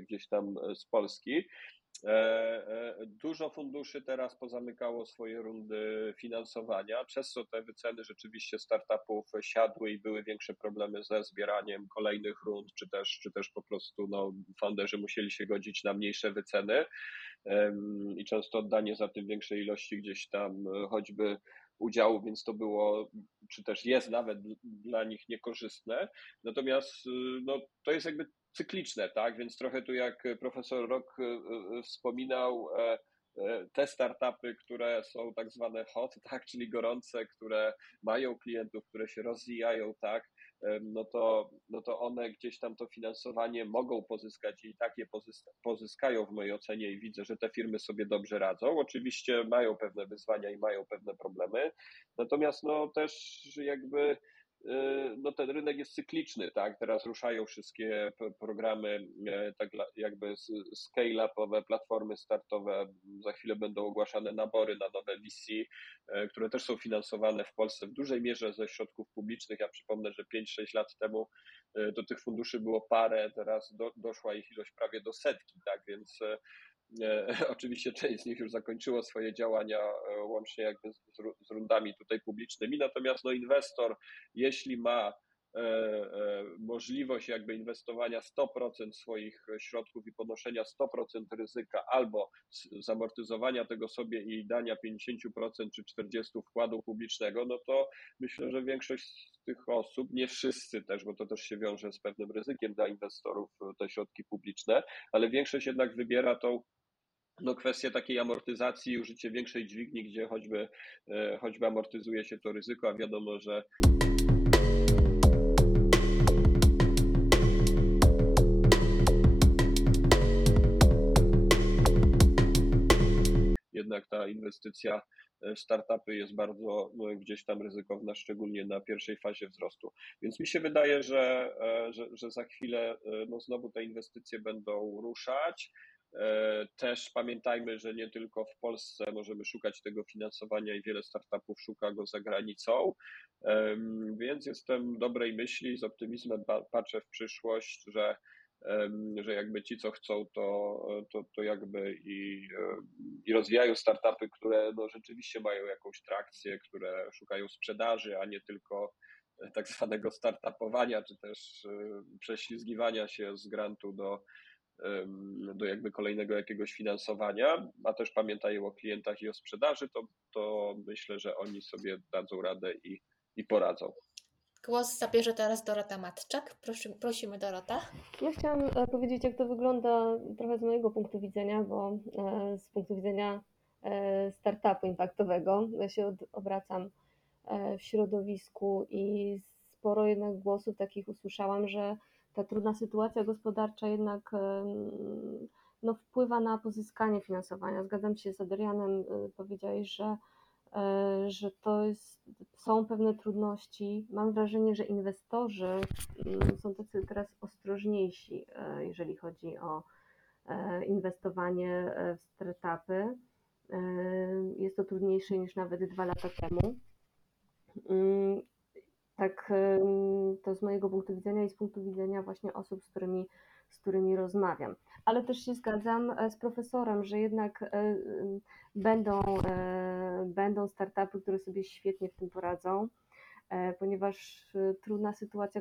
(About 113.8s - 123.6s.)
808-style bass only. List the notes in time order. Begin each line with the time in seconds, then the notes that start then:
Already playing: D#1
114.53 F#1
115.02 F1
115.23 D#1
115.58 D#1
116.27 D#1
117.33 D#1
118.02 D#1
118.37 D#1
119.07 D#1
120.12 F#1
120.81 D#1
121.16 D#1
121.85 D#1
122.90 D#1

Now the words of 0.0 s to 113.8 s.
gdzieś tam z Polski. E, e, dużo funduszy teraz pozamykało swoje rundy finansowania, przez co te wyceny rzeczywiście startupów siadły i były większe problemy ze zbieraniem kolejnych rund, czy też, czy też po prostu no, founderzy musieli się godzić na mniejsze wyceny i często oddanie za tym większej ilości gdzieś tam choćby udziału, więc to było, czy też jest nawet dla nich niekorzystne. Natomiast no, to jest jakby cykliczne, tak? Więc trochę tu jak profesor Rok e, e, wspominał, e, te startupy, które są tak zwane hot, tak, czyli gorące, które mają klientów, które się rozwijają, tak, no to, no to one gdzieś tam to finansowanie mogą pozyskać i tak je pozyskają w mojej ocenie i widzę, że te firmy sobie dobrze radzą. Oczywiście mają pewne wyzwania i mają pewne problemy, natomiast no też jakby no ten rynek jest cykliczny, tak? Teraz ruszają wszystkie programy, e, tak jakby scale-upowe, platformy startowe. Za chwilę będą ogłaszane nabory na nowe VC, e, które też są finansowane w Polsce w dużej mierze ze środków publicznych. Ja przypomnę, że 5-6 lat temu do tych funduszy było parę, teraz do, doszła ich ilość prawie do setki, tak? Więc Oczywiście część z nich już zakończyło swoje działania e, łącznie jakby z, rundami tutaj publicznymi, natomiast no inwestor, jeśli ma e, e, możliwość jakby inwestowania 100% swoich środków i ponoszenia 100% ryzyka albo zamortyzowania tego sobie i dania 50% czy 40% wkładu publicznego, no to myślę, że większość z tych osób, nie wszyscy też, bo to też się wiąże z pewnym ryzykiem dla inwestorów te środki publiczne, ale większość jednak wybiera tą no kwestia takiej amortyzacji i użycie większej dźwigni, gdzie choćby, e, choćby amortyzuje się to ryzyko, a wiadomo, że